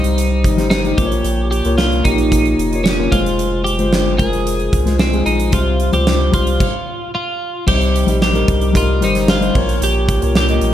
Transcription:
Already playing: sub bass C2, grand piano C3 G3 D#4 C5, clean electric guitar D#4
0.04 closed hi-hat
0.18 closed hi-hat
0.44 sub bass G1, kick, closed hi-hat
0.57 grand piano G3 D#4 C5, snare, closed hi-hat
0.70 clean electric guitar D#4, snare
0.84 grand piano G3 D#4 G4, closed hi-hat
0.97 sub bass A#1, grand piano A#2 A#3 F4 C5, clean electric guitar G4, kick, closed hi-hat
1.06 grand piano C#5
1.12 closed hi-hat
1.24 sub bass A#1, closed hi-hat
1.51 clean electric guitar G4, closed hi-hat
1.65 sub bass C2, grand piano A#3 F4 C#5, closed hi-hat
1.78 clean electric guitar F4, snare
1.92 closed hi-hat
2.04 sub bass A#1, grand piano A#3 F4 G4, clean electric guitar D#4, kick, closed hi-hat
2.18 closed hi-hat
2.32 kick, closed hi-hat
2.45 closed hi-hat
2.59 sub bass F1, closed hi-hat
2.72 grand piano A#3 F4 C#5, closed hi-hat
2.84 clean electric guitar C#4, snare
2.98 grand piano A#3 F4 C#5
3.11 sub bass F1, grand piano G#3 F4 C5, clean electric guitar F4, kick, closed hi-hat
3.26 closed hi-hat
3.39 closed hi-hat
3.64 clean electric guitar G4, closed hi-hat
3.78 sub bass G1, grand piano G#3 F4 C5, closed hi-hat
3.93 snare
4.18 sub bass F1, grand piano G#3 F4 A#4, clean electric guitar G#4, kick, closed hi-hat
4.33 closed hi-hat
4.47 closed hi-hat
4.59 closed hi-hat
4.73 sub bass C2, kick, closed hi-hat
4.85 grand piano G#3 F4 C5, snare, closed hi-hat
4.99 clean electric guitar C4, snare
5.12 grand piano G#3 F4 G#4, closed hi-hat
5.26 sub bass A#1, clean electric guitar D#4, closed hi-hat
5.39 closed hi-hat
5.51 sub bass C2, grand piano C3 G3 F4 C5, clean electric guitar F4, kick, closed hi-hat
5.80 closed hi-hat
5.92 sub bass C#2, grand piano G3 F4 C5, clean electric guitar G4, closed hi-hat
6.07 snare
6.32 sub bass C2, grand piano G3 F4 C5, clean electric guitar F4, kick, closed hi-hat
6.47 closed hi-hat
6.60 kick, crash
7.15 clean electric guitar F4
7.66 sub bass C2, grand piano C3 G3 D#4 C5, clean electric guitar G4, kick, crash
7.81 closed hi-hat
7.96 closed hi-hat
8.07 sub bass A#1, grand piano G3 D#4 G4, closed hi-hat
8.22 clean electric guitar G4, snare
8.33 grand piano G3 D#4 A#4, closed hi-hat
8.48 sub bass C2, kick, closed hi-hat
8.61 closed hi-hat
8.73 grand piano G3 D#4 A#4, clean electric guitar F4, kick, closed hi-hat
9.01 sub bass G1, grand piano G3 D#4 C5, clean electric guitar D#4, closed hi-hat
9.15 snare, closed hi-hat
9.28 clean electric guitar F4, snare
9.41 grand piano G3 D#4 C5, closed hi-hat
9.54 sub bass A#1, grand piano A#2 A#3 F4 C#5, kick, crash
9.69 closed hi-hat
9.82 sub bass A#1, clean electric guitar G4, closed hi-hat
10.09 kick, closed hi-hat
10.21 sub bass C2, grand piano A#3 F4 C#5, closed hi-hat
10.35 clean electric guitar G4, snare
10.48 grand piano A#3 F4 D#5, closed hi-hat
10.61 sub bass A#1, closed hi-hat

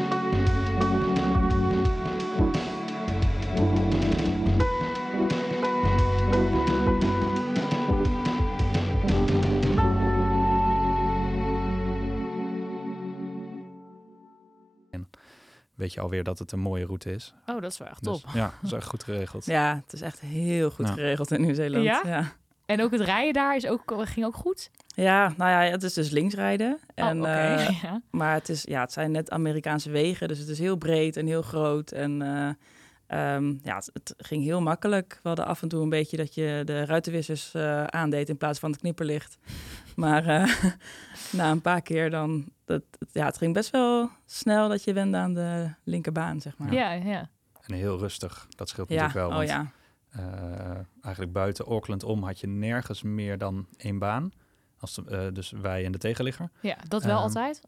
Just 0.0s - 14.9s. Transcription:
Already playing: string section C#3 F#3 A3 F#4, hammered dulcimer F#4
0.11 hammered dulcimer F#4, ride
0.32 upright bass F#1, snare
0.46 kick, ride
0.66 ride
0.77 tine electric piano F#3 A3, hammered dulcimer F#4
0.81 tine electric piano C#4, ride
0.86 tine electric piano F#4
1.02 upright bass C#2, snare
1.16 snare, ride
1.35 hammered dulcimer F#4, kick
1.50 upright bass F#1, kick, ride
1.70 upright bass F#2, snare
1.84 string section D3 A3 E4, kick, ride
2.05 snare
2.20 ride
2.36 tine electric piano F#3 A3 D4, kick
2.41 tine electric piano E4
2.54 snare, open hi-hat
2.88 ride
3.08 upright bass F#1, ride
3.22 kick, ride
3.42 ride
3.53 tine electric piano F#3 A3
3.57 upright bass F#1, tine electric piano D4, ride
3.62 tine electric piano E4
3.76 ride
3.92 snare, ride
4.02 snare, ride
4.12 upright bass C#2, snare, ride
4.19 snare, ride
4.26 upright bass F#1, ride
4.46 upright bass F#1, snare
4.60 string section E3 G3 B3 F#4, hammered dulcimer B4, kick, ride
4.81 snare
4.95 ride
5.13 tine electric piano G3 B3 E4
5.18 tine electric piano F#4
5.30 snare, ride
5.51 snare
5.62 hammered dulcimer B4, ride
5.83 upright bass F#1, snare
5.98 kick, ride
6.18 ride
6.28 tine electric piano G3 B3
6.32 tine electric piano E4, hammered dulcimer B4, ride
6.37 tine electric piano F#4
6.52 upright bass C#2, snare
6.67 snare, ride
6.87 hammered dulcimer B4, kick
7.01 upright bass F#1, snare, ride
7.22 upright bass F#2, snare
7.35 string section D3 G4, ride
7.56 snare, ride
7.71 snare, ride
7.88 tine electric piano G3 B3 D4, kick
7.93 tine electric piano G4
8.05 kick, ride
8.25 snare, ride
8.39 kick
8.59 upright bass F#1, kick, ride
8.74 snare, ride
8.94 kick
9.03 tine electric piano G3 B3
9.08 upright bass E1, tine electric piano D4, snare, ride
9.13 tine electric piano G4
9.28 upright bass F#1, snare, ride
9.43 snare, ride
9.63 snare, ride
9.71 tine electric piano F#3
9.75 upright bass F#1, string section C#3 F#3 A3 F#4, tine electric piano A3, hammered dulcimer A4, kick
9.80 tine electric piano C#4
9.85 tine electric piano F#4

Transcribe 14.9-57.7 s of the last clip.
En weet je alweer dat het een mooie route is. oh, dat is wel echt top. Dus, ja, dat is echt goed geregeld. Ja, het is echt heel goed Ja. geregeld in Nieuw-Zeeland. Ja? ja. En ook het rijden daar is ook, ging ook goed? Ja, nou ja, het is dus linksrijden. En, oh, oké. eh, ja. maar het, is, ja, het zijn net Amerikaanse wegen, dus het is heel breed en heel groot. En eh, ehm, ja, het, het ging heel makkelijk. We hadden af en toe een beetje dat je de ruitenwissers eh, aandeed in plaats van het knipperlicht. Maar eh, na een paar keer dan, dat, het- ja, het ging best wel snel dat je wende aan de linkerbaan, zeg maar. Ja, ja. En heel rustig, dat scheelt ja. natuurlijk wel. oh want, ja. eh, eigenlijk buiten Auckland om had je nergens meer dan één baan. Als de- eh, dus wij en de tegenligger. ja, dat wel Ehm, altijd?